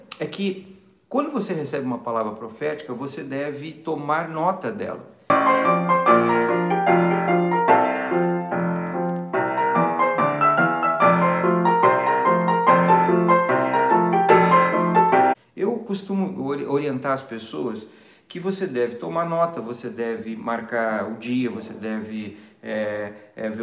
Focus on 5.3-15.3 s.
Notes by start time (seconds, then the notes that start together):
Already playing: A1 A2 D5 D6
5.46 C5 C6
5.65 F3 C4 F4 D5 D6
5.89 C5 C6
6.06 A#1 A#2 D5 D6
6.29 A#4 A#5
6.48 F3 D4 F4
6.70 G4 G5
6.86 F1 F2 F4 F5
7.11 G4 G5
7.28 F3 D4 F4 F5
7.51 A#4 A#5
7.68 C2 C3 A4 F5 A5
8.10 F3 C4 F4
8.51 F1 F2
8.93 F3 C4 F4
9.33 C2 C3
9.57 A#4 A#5
9.75 E2 E3 D5 D6
9.99 C5 C6
10.18 D2 D3 D5 D6
10.41 E5 E6
10.57 E2 E3 F5 F6
10.83 E5 E6
11.00 F1 F2 D5 D6
11.21 C5 C6
11.43 F3 A3 F4
11.65 A#4 A#5
11.83 C2 C3 C5 C6
12.07 A#4 A#5
12.25 F3 A3 F4 C5 C6
12.48 A#4 A#5
12.67 F1 F2 C5 C6
12.88 A4 A5
13.07 F3 A3 F4
13.29 C5 C6
13.49 C2 C3
13.74 A#4 A#5
13.90 F3 A3 F4 A4 A5
14.13 G4 G5
14.29 F1 F2 A4 A5
14.51 C5 C6
14.72 F3 A3 D#4
14.95 A4 A5
15.12 C2 C3 G4 G5